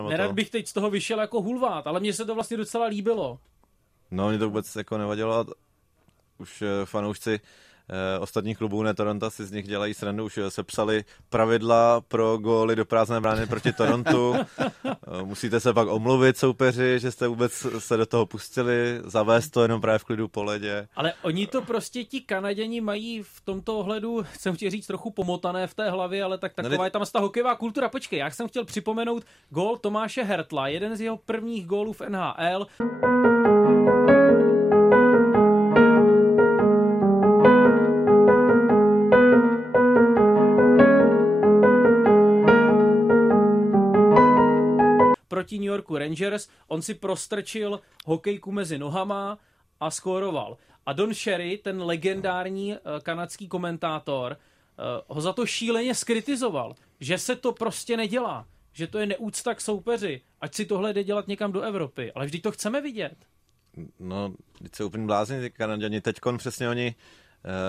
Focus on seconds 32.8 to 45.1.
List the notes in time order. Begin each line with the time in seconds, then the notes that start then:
Already playing: D#3 G#3 B3 G#4
33.03 B3 B4
33.24 A#3 A#4
33.45 G#3 G#4
33.64 D#3 G#3 B3
33.69 G#4
33.87 B3 B4
34.04 E3 G#3
34.08 C#4 C#5
34.13 G#4
34.28 A#3 A#4
34.72 G#3 G#4
34.92 B3 B4
35.13 A#3 A#4
35.34 G#3 G#4
35.71 D#3 G#3
35.76 A#3 A#4
35.80 G#4
35.97 G#3 G#4
36.38 A#3 A#4
36.59 G#3 G#4
37.02 G3 G4
37.23 G#3 G#4
37.39 D#3 G#3
37.45 B3 B4
37.49 G#4
37.65 A#3 A#4
38.07 G#3 G#4
38.28 B3 B4
38.49 A#3 A#4
38.69 G#3 G#4
39.12 B3 B4
39.32 A#3 A#4
39.74 B3 B4
39.96 A#3 A#4
40.17 G#3 G#4
40.35 D#3 G#3 B3
40.40 G#4
40.58 B3 B4
40.75 E3 G#3 C#5
40.80 C#4
40.85 G#4
40.99 A#3 A#4
41.43 G#3 G#4
41.63 B3 B4
41.85 A#3 A#4
42.06 G#3 G#4
42.42 D#3 G#3
42.47 A#3 A#4
42.52 G#4
42.68 G#3 G#4
43.10 A#3 A#4
43.30 G#3 G#4
43.73 G3 G4
43.94 G#3 G#4
44.11 D#3 G#3
44.16 B3 B4 B5
44.20 G#4
44.37 A#4 A#5
44.79 G#4 G#5
44.99 B4 B5